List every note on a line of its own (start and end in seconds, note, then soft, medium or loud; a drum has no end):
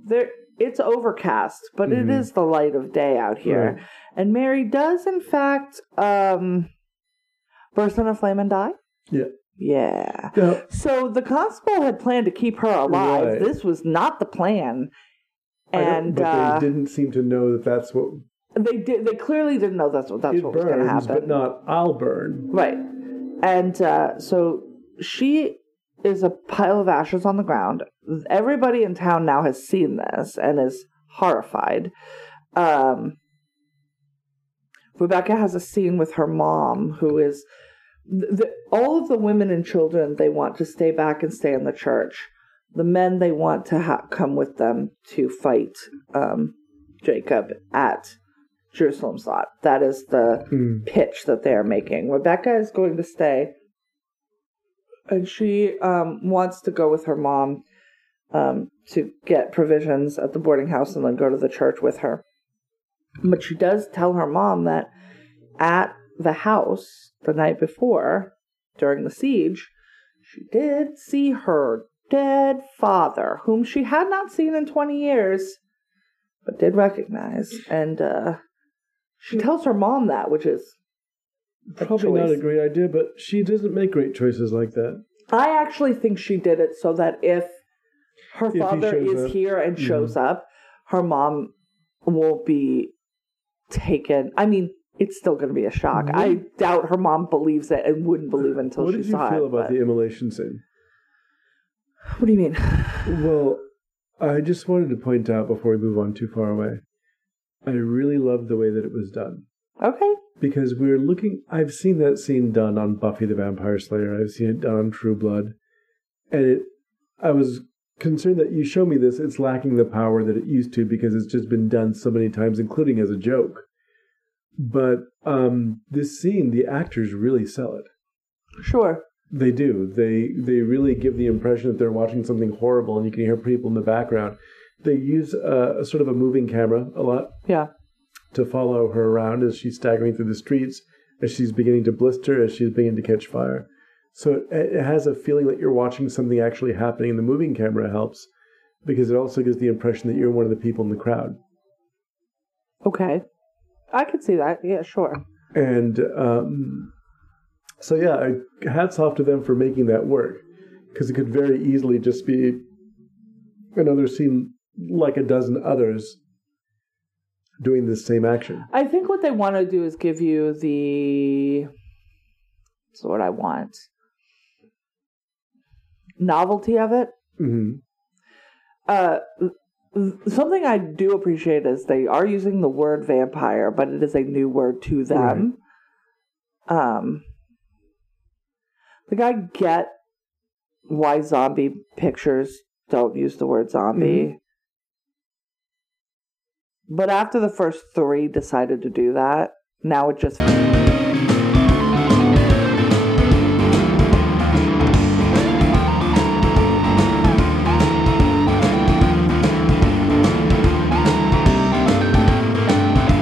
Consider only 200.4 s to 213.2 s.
200.40 200.90 D3 medium
200.40 200.91 F4 medium
200.40 200.91 G4 medium
200.40 200.91 A#4 medium
200.40 201.10 D#5 loud
200.46 200.72 A#2 loud
200.46 200.71 D#3 medium
200.46 200.71 C4 loud
200.46 snare loud
200.46 open hi-hat medium
200.74 200.87 A#2 medium
200.74 200.86 D#3 medium
200.74 200.86 C4 medium
200.74 kick medium
200.74 open hi-hat medium
200.87 201.13 C3 medium
200.87 201.12 D#3 medium
200.87 201.12 C#4 medium
200.87 kick loud
200.87 open hi-hat medium
201.13 201.27 C3 medium
201.13 201.26 D#3 medium
201.13 201.26 C#4 medium
201.13 open hi-hat medium
201.28 201.54 A#2 medium
201.28 201.52 D#3 medium
201.28 201.52 C4 medium
201.28 snare loud
201.28 open hi-hat medium
201.54 201.68 C2 loud
201.54 201.67 D#3 medium
201.54 201.67 C4 medium
201.54 201.65 D6 loud
201.54 kick medium
201.54 open hi-hat medium
201.66 201.94 D2 medium
201.66 201.93 D3 medium
201.66 201.93 A3 loud
201.66 201.89 C4 medium
201.66 201.90 D#4 medium
201.66 201.89 F#4 medium
201.66 201.90 A4 medium
201.66 201.80 C#6 loud
201.66 kick loud
201.66 open hi-hat medium
201.81 201.95 C6 medium
201.93 202.09 D2 loud
201.93 202.08 D3 medium
201.93 202.08 A3 medium
201.93 202.53 C4 medium
201.93 202.52 D#4 medium
201.93 202.53 F#4 medium
201.93 202.54 A4 medium
201.93 202.07 F#5 medium
201.97 open hi-hat medium
202.07 202.35 A2 medium
202.07 202.34 D3 loud
202.07 202.34 B3 loud
202.07 202.21 C6 loud
202.07 snare loud
202.07 open hi-hat medium
202.20 202.34 F#5 loud
202.33 202.49 A2 loud
202.33 202.48 D3 medium
202.33 202.49 B3 medium
202.33 202.48 D5 medium
202.33 kick loud
202.33 open hi-hat medium
202.49 202.76 A#2 medium
202.49 202.74 D3 medium
202.49 202.75 C4 medium
202.49 202.62 C#5 loud
202.49 kick loud
202.49 open hi-hat medium
202.62 202.74 C5 medium
202.74 202.90 A#2 medium
202.74 202.89 D3 medium
202.74 202.90 C4 medium
202.74 203.94 A4 loud
202.74 open hi-hat medium
202.90 203.17 A2 medium
202.90 203.15 D3 medium
202.90 203.15 B3 loud
202.90 snare loud
202.90 open hi-hat medium
203.18 203.31 F#1 loud
203.18 203.30 D3 medium
203.18 203.30 B3 medium
203.18 kick medium
203.18 open hi-hat medium
203.30 203.57 G1 medium
203.30 203.56 G2 medium
203.30 203.56 D3 loud
203.30 203.52 A#3 medium
203.30 203.52 D4 medium
203.30 203.52 F4 medium
203.30 203.52 A4 medium
203.30 kick loud
203.30 open hi-hat medium
203.56 203.72 G1 medium
203.56 203.71 G2 medium
203.56 203.71 D3 medium
203.56 204.15 A#3 medium
203.56 204.15 D4 medium
203.56 204.15 F4 medium
203.56 204.16 G4 loud
203.56 open hi-hat medium
203.72 203.98 D2 medium
203.72 203.96 G2 medium
203.72 203.96 E3 loud
203.72 snare loud
203.72 open hi-hat medium
203.99 204.12 D2 loud
203.99 204.11 G2 medium
203.99 204.11 E3 medium
203.99 kick medium
203.99 open hi-hat medium
204.12 204.39 D#2 medium
204.12 204.37 G2 medium
204.12 204.37 F3 medium
204.12 kick loud
204.12 open hi-hat medium
204.38 204.53 D#2 loud
204.38 204.51 G2 medium
204.38 204.52 F3 medium
204.38 204.51 F5 medium
204.38 open hi-hat medium
204.53 204.78 D2 medium
204.53 204.77 G2 medium
204.53 204.77 E3 medium
204.53 204.91 A#5 medium
204.53 snare medium
204.79 204.93 D2 loud
204.79 204.92 G2 medium
204.79 204.92 E3 medium
204.79 mid tom medium
204.87 floor tom medium
204.92 205.20 G1 medium
204.92 205.18 G2 medium
204.92 205.18 D3 medium
204.92 205.14 A#3 medium
204.92 205.14 D4 medium
204.92 205.14 F4 medium
204.92 205.15 A4 medium
204.92 kick loud
204.92 crash loud
205.17 205.32 G2 medium
205.17 205.33 D3 medium
205.17 205.77 A#3 medium
205.17 205.77 D4 medium
205.17 205.77 F4 medium
205.17 205.78 A4 loud
205.17 open hi-hat medium
205.22 205.34 G1 medium
205.33 205.60 D2 medium
205.33 205.58 G2 medium
205.33 205.58 E3 loud
205.33 205.47 D5 medium
205.33 snare loud
205.33 open hi-hat medium
205.47 205.74 F5 medium
205.59 205.75 D2 medium
205.59 205.71 G2 medium
205.59 205.72 E3 medium
205.59 kick medium
205.59 open hi-hat medium
205.73 206.00 D#2 medium
205.73 205.98 G2 medium
205.73 205.98 F3 medium
205.73 205.88 G5 medium
205.73 kick loud
205.73 open hi-hat medium
205.88 206.01 A#5 medium
206.01 206.15 D#2 medium
206.01 206.13 G2 medium
206.01 206.14 F3 medium
206.01 206.14 D6 medium
206.01 open hi-hat medium
206.14 206.41 D2 medium
206.14 206.39 G2 medium
206.14 206.39 E3 medium
206.14 207.34 A#5 medium
206.14 snare loud
206.14 open hi-hat medium
206.42 206.56 D2 medium
206.42 206.55 G2 medium
206.42 206.55 E3 medium
206.42 kick medium
206.42 open hi-hat medium
206.56 206.83 G1 medium
206.56 206.81 G2 medium
206.56 206.81 D3 medium
206.56 206.78 A#3 medium
206.56 206.78 D4 medium
206.56 206.78 F4 medium
206.56 206.78 A4 medium
206.56 kick loud
206.56 open hi-hat medium
206.83 206.98 G1 medium
206.83 206.96 G2 medium
206.83 206.96 D3 medium
206.83 207.42 A3 loud
206.83 207.42 A#3 medium
206.83 207.43 D4 medium
206.83 207.42 F4 medium
206.83 open hi-hat medium
206.97 207.23 D2 medium
206.97 207.22 G2 medium
206.97 207.22 E3 medium
206.97 snare loud
206.97 open hi-hat medium
207.24 207.37 D2 medium
207.24 207.37 G2 medium
207.24 207.37 E3 medium
207.24 kick medium
207.24 open hi-hat medium
207.38 207.64 D#2 medium
207.38 207.62 G2 medium
207.38 207.63 F3 medium
207.38 kick loud
207.38 open hi-hat medium
207.65 207.79 D#2 medium
207.65 207.78 G2 medium
207.65 207.78 F3 medium
207.65 208.45 A#5 medium
207.65 open hi-hat medium
207.79 208.05 D2 medium
207.79 208.03 G2 medium
207.79 208.04 E3 loud
207.79 snare loud
207.79 open hi-hat medium
208.06 208.19 D2 medium
208.06 208.18 G2 medium
208.06 208.19 E3 medium
208.06 kick medium
208.06 open hi-hat medium
208.19 208.46 G1 medium
208.19 208.44 G2 medium
208.19 208.44 D3 loud
208.19 208.41 A#3 medium
208.19 208.41 D4 medium
208.19 208.41 F4 medium
208.19 208.42 A4 medium
208.19 kick loud
208.19 open hi-hat medium
208.46 208.60 G1 medium
208.46 208.60 G2 medium
208.46 208.60 D3 medium
208.46 209.04 A#3 medium
208.46 209.05 D4 medium
208.46 209.05 F4 medium
208.46 209.05 A4 medium
208.46 208.59 G5 loud
208.46 open hi-hat medium
208.59 208.86 D2 medium
208.59 208.85 G2 medium
208.59 208.85 E3 loud
208.59 208.73 F5 loud
208.59 snare loud
208.59 open hi-hat medium
208.73 208.86 G5 medium
208.87 209.01 D2 medium
208.87 209.00 G2 medium
208.87 209.00 E3 medium
208.87 209.09 G5 medium
208.87 kick medium
208.87 open hi-hat medium
209.01 209.27 D#2 medium
209.01 209.26 G2 medium
209.01 209.26 F3 medium
209.01 kick loud
209.01 open hi-hat medium
209.29 209.42 D#2 medium
209.29 209.41 G2 medium
209.29 209.41 F3 medium
209.29 open hi-hat medium
209.42 209.67 D2 medium
209.42 209.67 G2 medium
209.42 209.67 E3 loud
209.42 snare loud
209.42 open hi-hat medium
209.69 209.82 D2 medium
209.69 209.82 G2 medium
209.69 209.82 E3 medium
209.69 kick medium
209.69 open hi-hat medium
209.81 210.08 G1 medium
209.81 210.07 G2 medium
209.81 210.08 D3 loud
209.81 210.03 A#3 medium
209.81 210.03 D4 medium
209.81 210.03 F4 medium
209.81 210.03 A4 loud
209.81 kick loud
209.81 open hi-hat medium
210.07 210.23 G1 medium
210.07 210.22 G2 medium
210.07 210.22 D3 medium
210.07 210.67 A#3 medium
210.07 210.67 D4 medium
210.07 210.67 F4 medium
210.07 210.67 A4 loud
210.07 open hi-hat medium
210.23 210.50 D2 medium
210.23 210.48 G2 medium
210.23 210.48 E3 loud
210.23 snare loud
210.23 open hi-hat medium
210.50 210.64 D2 medium
210.50 210.63 G2 medium
210.50 210.63 E3 medium
210.50 kick medium
210.50 open hi-hat medium
210.64 210.90 D#2 medium
210.64 210.88 G2 medium
210.64 210.89 F3 medium
210.64 kick loud
210.64 open hi-hat medium
210.91 211.05 D#2 medium
210.91 211.04 G2 medium
210.91 211.04 F3 medium
210.91 211.70 A#5 loud
210.91 open hi-hat medium
211.04 211.30 D2 medium
211.04 211.29 G2 medium
211.04 211.29 E3 medium
211.04 snare loud
211.04 open hi-hat medium
211.32 211.45 D2 medium
211.32 211.45 G2 medium
211.32 211.45 E3 medium
211.32 kick medium
211.32 open hi-hat soft
211.44 211.72 C2 medium
211.44 211.70 C3 medium
211.44 211.70 G3 medium
211.44 211.66 A#3 medium
211.44 211.67 D4 medium
211.44 211.67 D#4 medium
211.44 211.67 G4 medium
211.44 kick loud
211.44 crash loud
211.71 211.86 C2 medium
211.71 211.85 C3 medium
211.71 211.85 G3 medium
211.71 212.30 A#3 medium
211.71 212.31 D4 medium
211.71 212.31 D#4 medium
211.71 212.31 G4 medium
211.71 211.86 G5 medium
211.71 open hi-hat medium
211.86 212.13 G2 medium
211.86 212.11 C3 medium
211.86 212.11 A3 loud
211.86 212.01 F5 loud
211.86 snare loud
211.86 open hi-hat medium
212.01 212.14 G5 medium
212.13 212.27 G2 medium
212.13 212.26 C3 medium
212.13 212.26 A3 medium
212.13 212.36 G5 loud
212.13 kick medium
212.13 open hi-hat medium
212.27 212.53 A2 medium
212.27 212.51 C3 medium
212.27 212.52 A#3 medium
212.27 kick loud
212.27 open hi-hat medium
212.54 212.68 A2 medium
212.54 212.67 C3 medium
212.54 212.67 A#3 medium
212.54 open hi-hat medium
212.68 212.95 G2 medium
212.68 212.92 C3 medium
212.68 212.93 A3 loud
212.68 213.08 G5 loud
212.68 snare loud
212.68 open hi-hat medium
212.95 213.08 A1 loud
212.95 213.07 C3 medium
212.95 213.08 A3 medium
212.95 kick medium
212.95 open hi-hat medium
213.08 213.22 G1 medium
213.08 213.22 G2 medium
213.08 213.22 D3 medium
213.08 213.22 A#3 medium
213.08 213.22 D4 medium
213.08 213.22 F4 medium
213.08 213.22 A4 medium
213.08 213.22 F5 loud
213.08 kick loud
213.08 open hi-hat medium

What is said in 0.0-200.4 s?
there it's overcast, but it Mhm. is the light of day out here, Right. and Mary does in fact um, burst in a flame and die. yeah. Yeah. Now, So the constable had planned to keep her alive. Right. This was not the plan, and but uh, they didn't seem to know that that's what they did. They clearly didn't know that's what that's it what was going to happen. but not I'll burn. Right. And uh, so she is a pile of ashes on the ground. Everybody in town now has seen this and is horrified. Um, Rebecca has a scene with her mom, who is the, all of the women and children they want to stay back and stay in the church. The men they want to ha- come with them to fight um, Jacob at Jerusalem's lot. That is the Hmm. pitch that they're making. Rebecca is going to stay, and she um, wants to go with her mom um, to get provisions at the boarding house and then go to the church with her. But she does tell her mom that at the house the night before, during the siege, she did see her dead father, whom she had not seen in 20 years, but did recognize. And uh, she tells her mom that, which is Probably not a great idea, but she doesn't make great choices like that. I actually think she did it so that if her he father shows is up. here and Mhm. shows up, her mom will be taken. I mean, it's still going to be a shock. What- I doubt her mom believes it and wouldn't believe until what she saw it. What did you feel it. about the immolation scene? What do you mean? Well, I just wanted to point out before we move on too far away, I really loved the way that it was done. Okay. Because we're looking I've seen that scene done on Buffy the Vampire Slayer. I've seen it done on True Blood. And it I was concerned that you show me this, it's lacking the power that it used to because it's just been done so many times, including as a joke. But um this scene, the actors really sell it. Sure. They do. They they really give the impression that they're watching something horrible and you can hear people in the background. They use a, a sort of a moving camera a lot Yeah. To follow her around as she's staggering through the streets, as she's beginning to blister, as she's beginning to catch fire. So it, it has a feeling that you're watching something actually happening. And the moving camera helps because it also gives the impression that you're one of the people in the crowd. Okay. I could see that. Yeah, sure. And um, so, yeah, I, hats off to them for making that work because it could very easily just be another scene like a dozen others doing the same action. I think what they want to do is give you the. That's what I want. Novelty of it. hmm Uh, something I do appreciate is they are using the word vampire, but it is a new word to them. Um, like I get why zombie pictures don't use the word zombie. But after the first three decided to do that, now it just